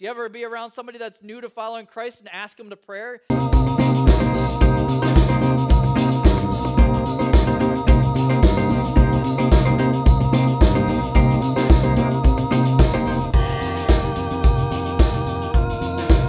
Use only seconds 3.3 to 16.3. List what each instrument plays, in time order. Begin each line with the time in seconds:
Already playing: fingered electric bass C3, tonewheel organ C3 A#3 D#4
3.40 muted clean electric guitar stroke, closed hi-hat
3.52 fingered electric bass C3, muted clean electric guitar stroke, kick, closed hi-hat, tambourine
3.67 muted clean electric guitar stroke, closed hi-hat
3.78 fingered electric bass C3, clean electric guitar A#3 D#4 G4 C5, closed hi-hat, tambourine
3.93 muted clean electric guitar stroke, closed hi-hat
4.06 fingered electric bass A#1, muted clean electric guitar stroke, kick, snare, tambourine
4.20 clean electric guitar A#3 D#4 G4 C5, closed hi-hat
4.33 fingered electric bass B1, clean electric guitar A#3 D#4 G4 C5, open hi-hat, tambourine
4.49 muted clean electric guitar stroke, closed hi-hat
4.61 fingered electric bass C2, clean electric guitar A#3 D#4 G4 C5, kick, closed hi-hat, tambourine
4.77 closed hi-hat
4.88 fingered electric bass C3, muted clean electric guitar stroke, closed hi-hat, tambourine
5.02 fingered electric bass C3, clean electric guitar A#3 D#4 G4 C5, snare, closed hi-hat
5.15 fingered electric bass C2, muted clean electric guitar stroke, kick, snare, tambourine
5.29 clean electric guitar A#3 D#4 G4 C5, closed hi-hat
5.41 fingered electric bass C3, clean electric guitar A#3 D#4 G4 C5, closed hi-hat, tambourine
5.57 muted clean electric guitar stroke, closed hi-hat
5.69 fingered electric bass C2, muted clean electric guitar stroke, kick, closed hi-hat, tambourine
5.83 muted clean electric guitar stroke, closed hi-hat
5.96 fingered electric bass C3, clean electric guitar A#3 D#4 G4 C5, closed hi-hat, tambourine
6.10 muted clean electric guitar stroke, closed hi-hat
6.23 fingered electric bass G2, muted clean electric guitar stroke, kick, snare, tambourine
6.38 muted clean electric guitar stroke, closed hi-hat
6.51 fingered electric bass B1, open hi-hat, tambourine
6.65 muted clean electric guitar stroke, closed hi-hat
6.77 fingered electric bass C2, clean electric guitar A#3 D#4 G4 C5, kick, closed hi-hat
6.94 closed hi-hat
7.05 fingered electric bass C3, muted clean electric guitar stroke, closed hi-hat, tambourine
7.19 fingered electric bass C3, clean electric guitar A#3 D#4 G4 C5, closed hi-hat
7.33 fingered electric bass C2, kick, snare, tambourine
7.47 clean electric guitar A#3 D#4 G4 C5, closed hi-hat
7.60 fingered electric bass C3, clean electric guitar A#3 D#4 G4 C5, closed hi-hat
7.75 muted clean electric guitar stroke, closed hi-hat
7.87 fingered electric bass C2, clean electric guitar A#3 D#4 G4 C5, kick, closed hi-hat, tambourine
8.02 muted clean electric guitar stroke, closed hi-hat
8.14 fingered electric bass C3, muted clean electric guitar stroke, closed hi-hat, tambourine
8.30 clean electric guitar A#3 D#4 G4 C5, closed hi-hat
8.43 fingered electric bass G2, kick, snare, tambourine
8.57 clean electric guitar A#3 D#4 G4 C5, closed hi-hat
8.69 fingered electric bass B1, clean electric guitar A#3 D#4 G4 C5, open hi-hat, tambourine
8.84 muted clean electric guitar stroke, closed hi-hat
8.96 fingered electric bass C2, clean electric guitar A#3 D#4 G4 C5, kick, closed hi-hat
9.13 closed hi-hat
9.24 fingered electric bass C3, closed hi-hat, tambourine
9.38 fingered electric bass C3, clean electric guitar A#3 D#4 G4 C5, closed hi-hat
9.52 fingered electric bass C2, kick, snare, tambourine
9.65 clean electric guitar A#3 D#4 G4 C5, closed hi-hat
9.78 fingered electric bass C3, clean electric guitar A#3 D#4 G4 C5, closed hi-hat
9.93 muted clean electric guitar stroke, closed hi-hat
10.06 fingered electric bass C2, muted clean electric guitar stroke, kick, closed hi-hat, tambourine
10.20 muted clean electric guitar stroke, closed hi-hat
10.33 fingered electric bass C3, clean electric guitar A#3 D#4 G4 C5, closed hi-hat, tambourine
10.48 muted clean electric guitar stroke, closed hi-hat
10.61 fingered electric bass G2, muted clean electric guitar stroke, kick, snare, tambourine
10.75 clean electric guitar A#3 D#4 G4 C5, closed hi-hat
10.87 fingered electric bass B1, clean electric guitar A#3 D#4 G4 C5, open hi-hat, tambourine
11.02 muted clean electric guitar stroke, closed hi-hat
11.15 fingered electric bass C2, clean electric guitar A#3 D#4 G4 C5, kick, closed hi-hat, tambourine
11.31 closed hi-hat
11.42 fingered electric bass C3, muted clean electric guitar stroke, closed hi-hat, tambourine
11.56 fingered electric bass C3, clean electric guitar A#3 D#4 G4 C5, snare, closed hi-hat
11.68 fingered electric bass C2, muted clean electric guitar stroke, kick, snare, tambourine
11.83 clean electric guitar A#3 D#4 G4 C5, closed hi-hat
11.96 fingered electric bass C3, clean electric guitar A#3 D#4 G4 C5, closed hi-hat
12.10 muted clean electric guitar stroke, closed hi-hat
12.24 fingered electric bass C3, muted clean electric guitar stroke, kick, closed hi-hat, tambourine
12.38 muted clean electric guitar stroke, closed hi-hat
12.51 fingered electric bass C3, clean electric guitar A#3 D#4 G4 C5, closed hi-hat, tambourine
12.65 muted clean electric guitar stroke, closed hi-hat
12.79 fingered electric bass D#1, muted clean electric guitar stroke, kick, snare, tambourine
12.93 clean electric guitar A#3 D#4 G4 C5, closed hi-hat
13.06 fingered electric bass E1, clean electric guitar A#3 D#4 G4 C5, open hi-hat, tambourine
13.21 muted clean electric guitar stroke, closed hi-hat
13.33 fingered electric bass F1, tonewheel organ D#3 A#3 G4, kick, crash, tambourine
13.49 closed hi-hat
13.61 fingered electric bass F2, closed hi-hat, tambourine
13.77 closed hi-hat
13.89 fingered electric bass F1, kick, snare, tambourine
14.03 closed hi-hat
14.16 fingered electric bass F2, closed hi-hat, tambourine
14.31 fingered electric bass F2, closed hi-hat
14.44 fingered electric bass F1, kick, closed hi-hat, tambourine
14.58 closed hi-hat
14.71 fingered electric bass F2, closed hi-hat, tambourine
14.86 closed hi-hat
14.99 fingered electric bass F1, kick, snare, tambourine
15.14 closed hi-hat
15.26 fingered electric bass F2, closed hi-hat, tambourine
15.42 closed hi-hat
15.54 fingered electric bass F1, tonewheel organ F4, kick, closed hi-hat
15.70 closed hi-hat
15.81 fingered electric bass F2, closed hi-hat, tambourine
15.97 snare, closed hi-hat
16.10 fingered electric bass F1, kick, snare, tambourine
16.23 closed hi-hat